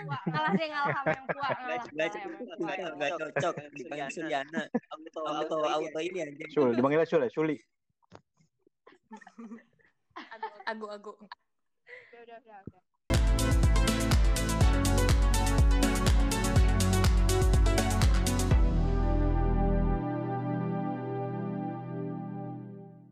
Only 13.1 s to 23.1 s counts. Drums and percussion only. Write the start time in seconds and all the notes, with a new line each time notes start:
13.14 kick, clap, closed hi-hat, ride, cabasa
13.27 closed hi-hat
13.39 open hi-hat, ride, cabasa
13.51 kick, closed hi-hat, cabasa
13.63 kick, closed hi-hat, ride, cabasa
13.76 cross-stick, open hi-hat
13.88 cross-stick, open hi-hat, ride, cabasa
14.00 closed hi-hat, cabasa
14.12 kick, clap, closed hi-hat, ride, cabasa
14.25 closed hi-hat
14.36 open hi-hat, ride, cabasa
14.49 closed hi-hat, cabasa
14.61 kick, closed hi-hat, ride, cabasa
14.73 closed hi-hat
14.85 open hi-hat, ride, cabasa
14.98 closed hi-hat, cabasa
15.09 kick, clap, closed hi-hat, ride, cabasa
15.22 closed hi-hat
15.34 open hi-hat, ride, cabasa
15.46 closed hi-hat, cabasa
15.58 kick, closed hi-hat, ride, cabasa
15.71 closed hi-hat
15.83 open hi-hat, ride, cabasa
15.95 closed hi-hat, cabasa
16.07 kick, cross-stick, clap, closed hi-hat, ride, cabasa
16.20 closed hi-hat
16.31 open hi-hat, ride, cabasa
16.44 closed hi-hat, cabasa
16.56 kick, closed hi-hat, ride, cabasa
16.68 closed hi-hat
16.80 open hi-hat, ride, cabasa
16.93 closed hi-hat, cabasa
17.05 kick, clap, closed hi-hat, cabasa
17.17 closed hi-hat
17.29 open hi-hat, ride, cabasa
17.42 kick, closed hi-hat, cabasa
17.53 kick, closed hi-hat, ride, cabasa
17.66 cross-stick, open hi-hat
17.78 cross-stick, open hi-hat, ride, cabasa
17.90 closed hi-hat, cabasa
18.02 kick, clap, closed hi-hat, ride, cabasa
18.15 clap, closed hi-hat
18.27 open hi-hat, ride, cabasa
18.39 closed hi-hat, cabasa
18.51 kick